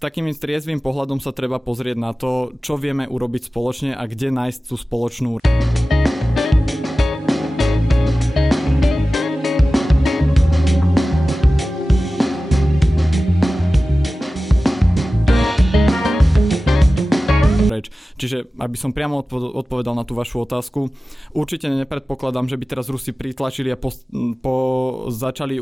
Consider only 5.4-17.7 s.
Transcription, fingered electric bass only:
\new Staff \with { instrumentName = "Fingered electric bass" } { \clef bass \time 4/4 \key bes \dorian \tempo 4 = 98 bes,,8. des,16 r16 bes,,16 r16 aes,,16 r4. aes,,16 a,,16 | bes,,8. des,16 r16 des,16 r16 aes,,16 r4 r16 des,16 r16 d,16 | ees,8. f,16 r16 ees,16 r16 des,16 r4. des,16 d,16 | ees,8. f,16 r16 f,16 r16 des,16 r4 r16 f,16 r16 a,,16 |
bes,,16 r8 des,16 r8 ees,16 r8 des,8 r8 des,16 aes,,16 a,,16 | }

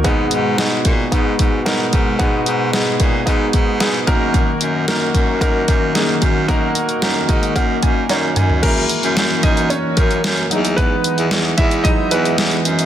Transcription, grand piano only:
<<
  \new Staff \with { instrumentName = "Grand piano" } { \time 4/4 \key gis \minor \tempo 4 = 112 << { r1 | r1 | r1 | r4. dis''8 fis''8 gis''8 ais''8 gis''8 |
ais'4 r8 <dis' dis''>8 <cis' cis''>8 <ais ais'>4 r8 | <b b'>4 r8 <e' e''>8 dis''8 <b b'>4 r8 | } \\ { <b dis' fis' gis'>4 <b dis' fis' gis'>4 <b dis' fis' gis'>4 <b dis' fis' ais'>4 | <b dis' fis' gis'>4 <b dis' fis' gis'>4 <b dis' fis' gis'>4 <b dis' fis' gis'>8 <ais dis' fis' ais'>8~ | <ais dis' fis' ais'>8. r16 <ais dis' fis' ais'>4 <ais dis' fis' ais'>4 <ais dis' fis' gis'>4 | <ais dis' fis' ais'>4 <ais dis' fis' ais'>4 <ais dis' fis' ais'>4 <ais dis' fis' cis''>4 |
r1 | r1 | } >> }
  \new Staff \with { instrumentName = "Grand piano" } { \clef bass \time 4/4 \key gis \minor gis,4. r2 r8 | gis,4. r2 r8 | r1 | r1 |
<gis ais e'>4. r2 <fis gis dis'>8 | r2 <fis gis dis'>8 r4. | }
>>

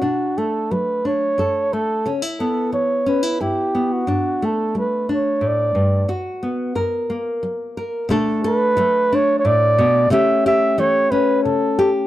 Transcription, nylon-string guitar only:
\new Staff \with { instrumentName = "Nylon-string guitar" } { \time 3/4 \key b \minor \tempo 4 = 89 << { d'8 a4 d'8 a'8 a8 | cis'16 e'16 b4 cis'16 e'16 e'8 b8 | d'8 a4 d'4. | fis'8 b8 ais'8 ais4 ais'8 |
<a d' a'>8 a'8 a8 d'4. | <a cis' g'>8 g'8 a8 cis'4 g'8 | } \\ { b,4 fis4 fis,4 | cis4 e4 g,4 | g,4 g4 a,8 g,8 | fis,4 fis,4 fis4 |
b,4 fis4 a,8 b,8 | cis4 e4 cis4 | } >> }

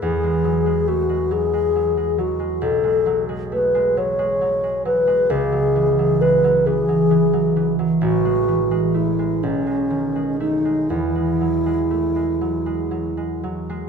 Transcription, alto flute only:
\new Staff \with { instrumentName = "Alto flute" } { \time 6/8 \key e \major \tempo 4. = 44 gis'4 fis'8 gis'4 fis'8 | a'4 b'8 cis''4 b'8 | gis'4 b'8 gis'4 r8 | fis'4 e'8 cis'4 dis'8 |
e'2~ e'8 r8 | }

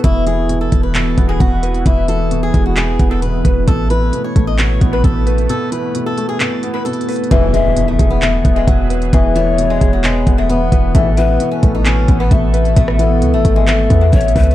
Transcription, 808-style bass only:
\new Staff \with { instrumentName = "808-style bass" } { \clef bass \time 4/4 \key e \major \tempo 4 = 132 e,,4. e,,4 dis,,8 e,,4 | e,,4. e,,4 e,,4 e,,8 | a,,4 r8 a,,4 a,,8 a,,4 | r1 |
e,,4. e,,4 dis,,8 e,,4 | e,,4. e,,4 e,,4 e,,8 | a,,4 r8 a,,4 a,,8 a,,4 | a,,4 cis,16 a,,16 gis,,4 e,8 a,,8 cis,8 | }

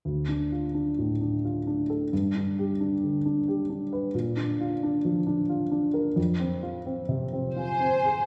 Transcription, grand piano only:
\new Staff \with { instrumentName = "Grand piano" } { \time 3/4 \key d \minor \tempo 4 = 88 \tuplet 3/2 { d,8 d'8 f'8 d'8 a,8 d'8 f'8 d'8 a'8 } | \tuplet 3/2 { g,8 d'8 g'8 d'8 d8 d'8 g'8 d'8 b'8 } | \tuplet 3/2 { bes,8 d'8 f'8 d'8 f8 d'8 f'8 d'8 bes'8 } | \tuplet 3/2 { f,8 c'8 f'8 c'8 c8 c'8 f'8 c'8 aes'8 } | }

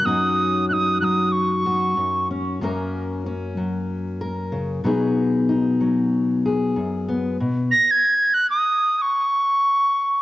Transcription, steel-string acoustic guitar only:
\new Staff \with { instrumentName = "Steel-string acoustic guitar" } { \time 4/4 \key b \lydian \tempo 4 = 94 << { <fis cis' dis' fis'>4 dis'4. fis'4 cis'8 | <fis ais cis' ais'>4 cis'4. ais'4 <fis b dis' gis'>8~ | <fis b dis' gis'>8 dis'4. gis'4 b8 r8 | r1 | } \\ { fis,4. fis4. fis,4 | fis,4. fis4. cis8 b,8~ | b,4 fis4. fis,4 b,8 | r1 | } >> }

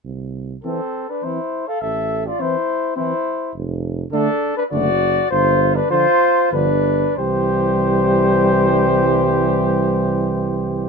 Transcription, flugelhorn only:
\new Staff \with { instrumentName = "Flugelhorn" } { \time 3/4 \key c \major \tempo 4 = 101 r4 c'8. d'16 e'8. a'16 | a'8. f'16 e'4 e'4 | r4 d'8. d'16 fis'4 | f'8. d'16 f'4 d'4 |
g'2.~ | g'2. | }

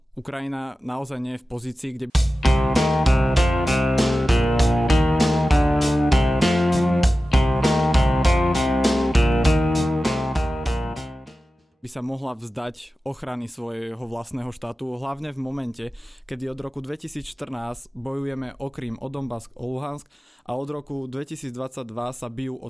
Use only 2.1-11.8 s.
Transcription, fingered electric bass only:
\new Staff \with { instrumentName = "Fingered electric bass" } { \clef bass \time 4/4 \key c \minor \tempo 4 = 99 r8 c,8 ees,8 c,8 f,8 c,4 bes,,8~ | bes,,8 ees,4 d,4 c,8 f,4 | r8 c,8 ees,8 c,8 f,8 c,4 bes,,8 | ees,4 c,8 ees,8 bes,,8 c,8 ees,4 | }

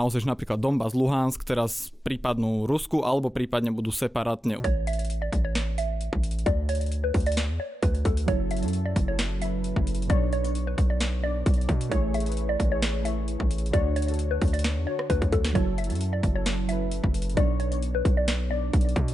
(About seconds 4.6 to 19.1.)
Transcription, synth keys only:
\new Staff \with { instrumentName = "Synth keys" } { \time 4/4 \key b \dorian \tempo 4 = 132 r1 | r1 | <fis cis' e' a'>8. <fis cis' e' a'>4 <fis cis' e' a'>8. <fis cis' e' b'>4. | <b, b d' cis''>8. <b, b d' cis''>4.~ <b, b d' cis''>16 <b, b d' d''>4. |
<a e' gis' cis''>8. <a e' gis' b'>4 <a e' gis' cis''>8. <a e' gis' cis''>4. | <d d' fis' cis''>8. <d d' fis' a'>4.~ <d d' fis' a'>16 <d d' fis' cis''>4. | <fis cis' e' a'>8. <fis cis' e' a'>4 <fis cis' e' a'>8. <fis cis' e' b'>4. | <b, b d' cis''>8. <b, b d' cis''>4.~ <b, b d' cis''>16 <b, b d' d''>4. | }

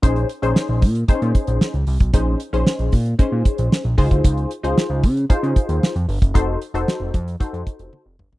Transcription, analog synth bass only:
\new Staff \with { instrumentName = "Analog synth bass" } { \clef bass \time 4/4 \key bes \minor \tempo 4 = 114 bes,,8 r16 bes,,16 r16 bes,,16 bes,8 bes,16 bes,16 r16 bes,,16 r16 des,16 c,16 ces,16 | bes,,8 r16 bes,,16 r16 bes,,16 bes,8 bes,16 bes,16 r16 bes,,16 r16 bes,,16 des,16 d,16 | des,8 r16 des,16 r16 des,16 des8 des16 des16 r16 ees,16 r16 f,16 g,,16 ges,,16 | f,,8 r16 f,,16 r16 f,,16 f,8 f,16 f,16 r16 f,,16 r16 f,,16 g,,16 ges,,16 | }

